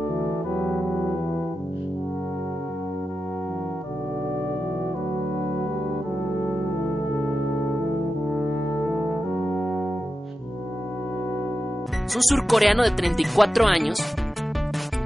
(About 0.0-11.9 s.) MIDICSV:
0, 0, Header, 1, 6, 480
1, 0, Start_track
1, 0, Key_signature, 2, "minor"
1, 0, Tempo, 732601
1, 1014, Time_signature, 6, 3, 24, 8
1, 1015, Tempo, 766284
1, 2455, Tempo, 734394
1, 3415, Tempo, 711744
1, 5815, Tempo, 744417
1, 6295, Tempo, 789474
1, 7661, End_track
2, 0, Start_track
2, 0, Title_t, "Cornet"
2, 0, Program_c, 0, 56
2, 0, Note_on_c, 0, 74, 34
2, 283, Note_off_c, 0, 74, 0
2, 291, Note_on_c, 0, 71, 36
2, 523, Note_off_c, 0, 71, 0
2, 540, Note_on_c, 0, 71, 34
2, 1011, Note_off_c, 0, 71, 0
2, 1262, Note_on_c, 0, 70, 32
2, 1965, Note_off_c, 0, 70, 0
2, 1976, Note_on_c, 0, 70, 26
2, 2446, Note_off_c, 0, 70, 0
2, 2452, Note_on_c, 0, 74, 40
2, 3173, Note_on_c, 0, 71, 35
2, 3182, Note_off_c, 0, 74, 0
2, 3894, Note_off_c, 0, 71, 0
2, 3898, Note_on_c, 0, 69, 41
2, 5216, Note_off_c, 0, 69, 0
2, 5331, Note_on_c, 0, 69, 43
2, 6045, Note_on_c, 0, 70, 39
2, 6054, Note_off_c, 0, 69, 0
2, 6580, Note_off_c, 0, 70, 0
2, 6767, Note_on_c, 0, 71, 36
2, 7661, Note_off_c, 0, 71, 0
2, 7661, End_track
3, 0, Start_track
3, 0, Title_t, "Flugelhorn"
3, 0, Program_c, 1, 56
3, 0, Note_on_c, 1, 69, 37
3, 282, Note_off_c, 1, 69, 0
3, 301, Note_on_c, 1, 67, 38
3, 527, Note_off_c, 1, 67, 0
3, 533, Note_on_c, 1, 67, 35
3, 1008, Note_off_c, 1, 67, 0
3, 1256, Note_on_c, 1, 66, 33
3, 1962, Note_off_c, 1, 66, 0
3, 1979, Note_on_c, 1, 66, 27
3, 2448, Note_off_c, 1, 66, 0
3, 2450, Note_on_c, 1, 66, 38
3, 3872, Note_off_c, 1, 66, 0
3, 3901, Note_on_c, 1, 69, 42
3, 5301, Note_off_c, 1, 69, 0
3, 5327, Note_on_c, 1, 69, 40
3, 6061, Note_on_c, 1, 66, 39
3, 6070, Note_off_c, 1, 69, 0
3, 6587, Note_off_c, 1, 66, 0
3, 6775, Note_on_c, 1, 66, 32
3, 7661, Note_off_c, 1, 66, 0
3, 7661, End_track
4, 0, Start_track
4, 0, Title_t, "Euphonium"
4, 0, Program_c, 2, 58
4, 0, Note_on_c, 2, 66, 41
4, 279, Note_off_c, 2, 66, 0
4, 295, Note_on_c, 2, 64, 37
4, 524, Note_off_c, 2, 64, 0
4, 540, Note_on_c, 2, 64, 40
4, 1011, Note_off_c, 2, 64, 0
4, 1253, Note_on_c, 2, 61, 30
4, 1960, Note_off_c, 2, 61, 0
4, 1971, Note_on_c, 2, 61, 28
4, 2444, Note_off_c, 2, 61, 0
4, 2450, Note_on_c, 2, 66, 32
4, 3178, Note_on_c, 2, 62, 34
4, 3188, Note_off_c, 2, 66, 0
4, 3903, Note_off_c, 2, 62, 0
4, 3906, Note_on_c, 2, 64, 40
4, 6055, Note_on_c, 2, 61, 43
4, 6065, Note_off_c, 2, 64, 0
4, 6585, Note_off_c, 2, 61, 0
4, 6771, Note_on_c, 2, 62, 34
4, 7661, Note_off_c, 2, 62, 0
4, 7661, End_track
5, 0, Start_track
5, 0, Title_t, "Trombone"
5, 0, Program_c, 3, 57
5, 0, Note_on_c, 3, 50, 51
5, 59, Note_on_c, 3, 52, 61
5, 69, Note_off_c, 3, 50, 0
5, 296, Note_on_c, 3, 54, 57
5, 306, Note_off_c, 3, 52, 0
5, 776, Note_on_c, 3, 52, 50
5, 786, Note_off_c, 3, 54, 0
5, 1019, Note_off_c, 3, 52, 0
5, 1026, Note_on_c, 3, 49, 39
5, 1724, Note_off_c, 3, 49, 0
5, 2220, Note_on_c, 3, 52, 34
5, 2457, Note_on_c, 3, 50, 39
5, 2467, Note_off_c, 3, 52, 0
5, 2938, Note_on_c, 3, 52, 46
5, 2947, Note_off_c, 3, 50, 0
5, 3179, Note_on_c, 3, 54, 50
5, 3189, Note_off_c, 3, 52, 0
5, 3657, Note_on_c, 3, 55, 52
5, 3667, Note_off_c, 3, 54, 0
5, 3902, Note_on_c, 3, 54, 51
5, 3912, Note_off_c, 3, 55, 0
5, 4376, Note_on_c, 3, 52, 53
5, 4386, Note_off_c, 3, 54, 0
5, 4613, Note_on_c, 3, 49, 50
5, 4623, Note_off_c, 3, 52, 0
5, 5085, Note_on_c, 3, 52, 50
5, 5095, Note_off_c, 3, 49, 0
5, 5316, Note_off_c, 3, 52, 0
5, 5321, Note_on_c, 3, 50, 57
5, 5809, Note_on_c, 3, 52, 53
5, 5819, Note_off_c, 3, 50, 0
5, 6044, Note_on_c, 3, 54, 54
5, 6054, Note_off_c, 3, 52, 0
5, 6524, Note_on_c, 3, 49, 44
5, 6533, Note_off_c, 3, 54, 0
5, 6758, Note_off_c, 3, 49, 0
5, 6761, Note_on_c, 3, 47, 36
5, 7474, Note_off_c, 3, 47, 0
5, 7661, End_track
6, 0, Start_track
6, 0, Title_t, "Tuba"
6, 0, Program_c, 4, 58
6, 0, Note_on_c, 4, 38, 47
6, 206, Note_off_c, 4, 38, 0
6, 286, Note_on_c, 4, 40, 46
6, 924, Note_off_c, 4, 40, 0
6, 1010, Note_on_c, 4, 42, 41
6, 1645, Note_off_c, 4, 42, 0
6, 1727, Note_on_c, 4, 42, 35
6, 2369, Note_off_c, 4, 42, 0
6, 2451, Note_on_c, 4, 35, 33
6, 3168, Note_on_c, 4, 38, 35
6, 3177, Note_off_c, 4, 35, 0
6, 3897, Note_off_c, 4, 38, 0
6, 3900, Note_on_c, 4, 37, 42
6, 5300, Note_off_c, 4, 37, 0
6, 5321, Note_on_c, 4, 38, 41
6, 6036, Note_off_c, 4, 38, 0
6, 6046, Note_on_c, 4, 42, 43
6, 6570, Note_off_c, 4, 42, 0
6, 6767, Note_on_c, 4, 35, 33
6, 7661, Note_off_c, 4, 35, 0
6, 7661, End_track
0, 0, End_of_file